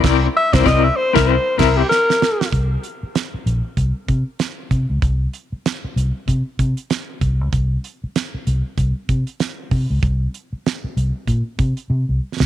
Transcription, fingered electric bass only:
X:1
M:4/4
L:1/16
Q:"Swing 16ths" 1/4=96
K:Cmix
V:1 name="Fingered electric bass" clef=bass
C,,2 z C,, C,,2 z C,,2 z C,,2 z4 | C,,2 z4 B,,, z C,, z C, z3 C, _D,, | C,,2 z4 C,, z C, z C, z3 C,, _D,, | C,,2 z4 C,, z C,, z C, z3 C, _D,, |
C,,2 z4 C,, z B,, z C, z C, C,, z _D,, |]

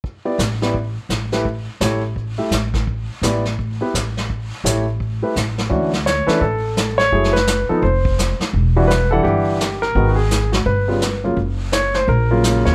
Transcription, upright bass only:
X:1
M:4/4
L:1/8
Q:"Swing" 1/4=170
K:Glyd
V:1 name="Upright bass" clef=bass
z2 A,,,3 z A,,,2- | A,,, z A,,,3 z A,,,2- | A,,, z A,,,3 z A,,,2- | A,,, z A,,,3 z A,,,2 |
D,,3 z A,,,4 | F,,,3 z =F,,,3 z | E,,,4 G,,,4 | ^G,,,4 =G,,,4 |
F,,,4 ^A,,,3 _E,, |]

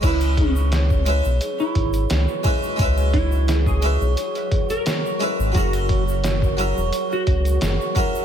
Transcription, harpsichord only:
X:1
M:4/4
L:1/16
Q:"Swing 16ths" 1/4=87
K:F#mix
V:1 name="Harpsichord"
[G,CEB]6 [G,CEB] z6 z [G,CEB]2 | [G,CEB]6 [G,CEB] z6 z [G,CEB]2 | [F,CEA]6 [F,CEA] z6 z [F,CEA]2 |]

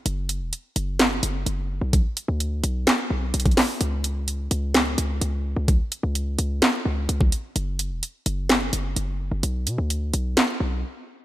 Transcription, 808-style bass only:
X:1
M:4/4
L:1/16
Q:1/4=128
K:Bdor
V:1 name="808-style bass" clef=bass
F,,,3 E,,, z2 F,,,4 F,,,2 F,,,3 B,,,- | B,,, z2 D,,3 B,,,2 z2 B,,,2 B,,,2 z2 | C,,6 C,,4 C,,2 C,,3 C,,- | C,, z2 C,,3 C,,2 z2 C,,2 C,,2 z2 |
F,,,3 E,,, z2 F,,,4 F,,,2 F,,,3 F,,, | B,,,2 B,, D,,3 B,,,2 z2 B,,,2 z4 |]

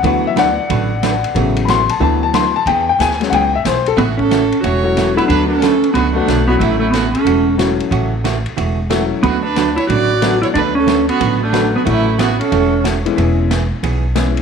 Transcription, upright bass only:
X:1
M:4/4
L:1/8
Q:"Swing" 1/4=183
K:A
V:1 name="Upright bass" clef=bass
D,,4 A,,,4 | A,,,4 D,,4 | E,,2 D,,2 C,,2 B,,,2 | A,,,4 E,,,4 |
D,,4 C,,2 B,,,2 | A,,,4 E,,,4 | A,,,4 E,,,4 | D,,4 A,,,4 |
D,,4 A,,,4 | A,,,4 E,,,4 | E,,,4 B,,,4 |]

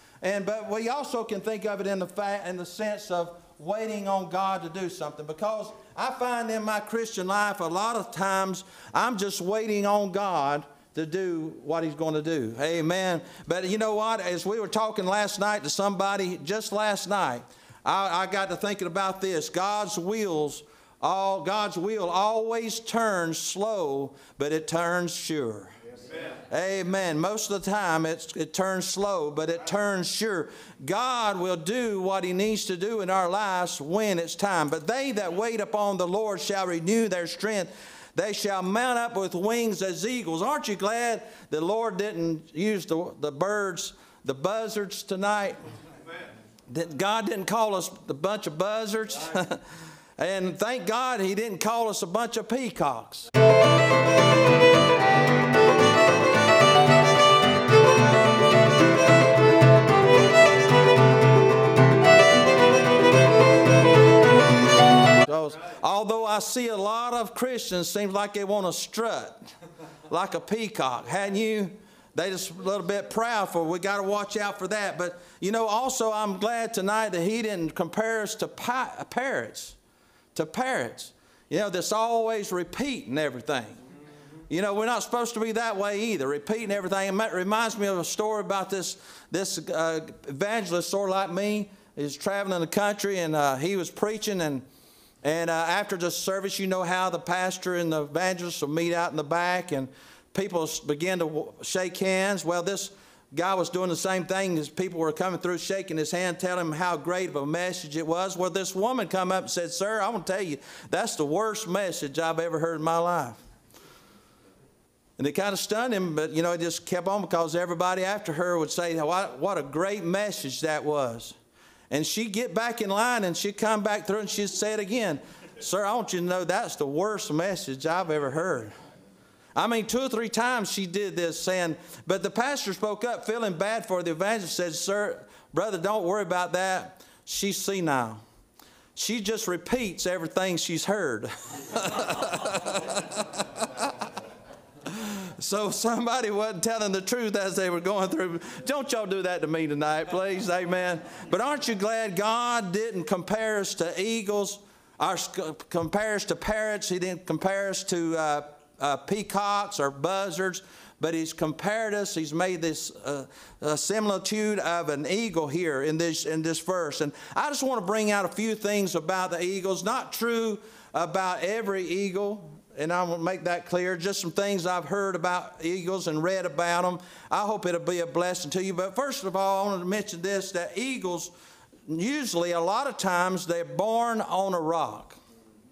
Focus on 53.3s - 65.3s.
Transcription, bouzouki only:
X:1
M:4/4
L:1/8
Q:"Swing" 1/4=221
K:Ador
V:1 name="Bouzouki"
[C,E,A,E] [E,A,E] [C,E,A,E] [E,A,E] [C,E,A,E] [E,A,E] [C,E,A,E] [E,A,E] | [G,,D,B,E] [D,B,E] [G,,D,B,E] [D,B,E] [G,,D,B,E] [D,B,E] [G,,D,B,E] [D,B,E] | [A,,E,DF] [E,DF] [A,,E,DF] [E,DF] [A,,E,DF] [E,DF] [A,,E,DF] [E,DF] | [G,,D,B,G] [D,B,G] [G,,D,B,G] [D,B,G] [G,,D,B,G] [D,B,G] [G,,D,B,G] [D,B,G] |
[B,,D,A,F] [D,A,F] [B,,D,A,F] [D,A,F] [B,,D,A,F] [D,A,F] [B,,D,A,F] [D,A,F] | [C,E,A,E] [E,A,E] [C,E,A,E] [E,A,E] [C,E,A,E] [E,A,E] [C,E,A,E] [E,A,E] | [G,,D,B,G] [D,B,G] [G,,D,B,G] [D,B,G] [G,,D,B,G] [D,B,G] [G,,D,B,G] [D,B,G] | [C,E,A,G] [E,A,G] [C,E,A,G] [E,A,G] [C,E,A,G] [E,A,G] [C,E,A,G] [E,A,G] |
[G,,E,B,G] [E,B,G] [G,,E,B,G] [E,B,G] [G,,E,B,G] [E,B,G] [G,,E,B,G] [E,B,G] | [C,E,A,E] [E,A,E] [C,E,A,E] [E,A,E] [C,E,A,E] [E,A,E] [C,E,A,E] [E,A,E] | [B,,D,B,F] [D,B,F] [B,,D,B,F] [D,B,F] [B,,D,B,F] [D,B,F] [B,,D,B,F] [D,B,F] |]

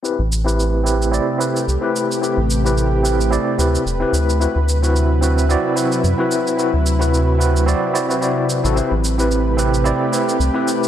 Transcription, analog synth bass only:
X:1
M:4/4
L:1/16
Q:"Swing 16ths" 1/4=110
K:Ador
V:1 name="Analog synth bass" clef=bass
z A,,,6- A,,, z4 C,, z3 | z A,,,6- A,,, z2 D,, z E,,, z D,,2 | z D,,6- D,, z4 F,, z3 | z D,,6- D,, z6 z A,,, |
z A,,,6- A,,, z4 C,, z3 |]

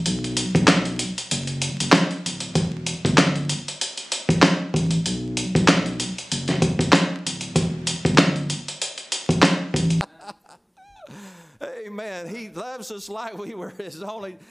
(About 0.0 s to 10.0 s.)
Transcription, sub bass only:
X:1
M:4/4
L:1/16
Q:"Swing 16ths" 1/4=96
K:Em
V:1 name="Sub bass" clef=bass
B,,,3 B,,,4 z F,,,3 F,,, z2 D,,,2 | E,,,3 G,,,4 z4 E,,, z2 A,,,2 | B,,,3 B,,,4 z F,,,3 F,,, z2 D,,,2 | E,,,3 G,,,4 z4 E,,, z2 A,,,2 |]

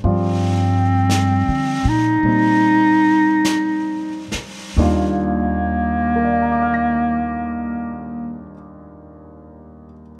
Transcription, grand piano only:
X:1
M:4/4
L:1/8
Q:"Swing" 1/4=44
K:Eb
V:1 name="Grand piano"
z8 | z2 [Bdfbd'f'b']6 |]
V:2 name="Grand piano"
[F,G,Fd]4 [G,CE]4 | [E,,E,G,DF]8 |]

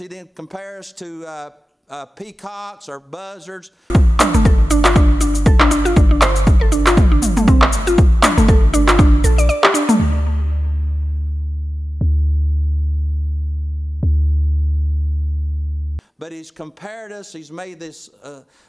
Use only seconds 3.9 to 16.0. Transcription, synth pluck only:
X:1
M:4/4
L:1/16
Q:"Swing 16ths" 1/4=119
K:Gdor
V:1 name="Synth pluck"
z2 D A, A z D F D z D z A D D F | D D c z2 A D F z D z A, C z2 F | z2 D A, A z D F D z A d d G D A, | z16 |
z16 | z16 |]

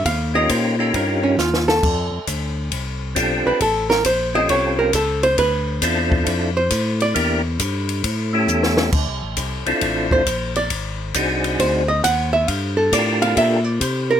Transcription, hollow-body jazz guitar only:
X:1
M:4/4
L:1/8
Q:"Swing" 1/4=135
K:Am
V:1 name="Hollow-body jazz guitar"
f _e c A _B _D F A- | A4 z3 B | A _B ^B _e ^c _B A ^B | B2 z3 c2 d- |
d z6 z | [K:Dm] z4 z c2 d- | d z3 ^B ^d ^f e | f A d f e d c B |]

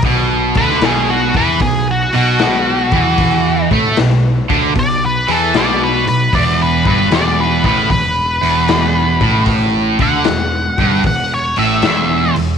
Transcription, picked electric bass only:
X:1
M:4/4
L:1/8
Q:"Swing" 1/4=76
K:E
V:1 name="Picked electric bass" clef=bass
B,,, =D,, B,,, E,, B,,, B,,,2 E,,- | E,, A,, B,,, =D,, B,,, E,, B,,, B,,, | E,,, =G,,, E,,, A,,, E,,, E,,,2 A,,,- | A,,, =D,, E,,, =G,,, E,,, A,,, E,,, E,,, |]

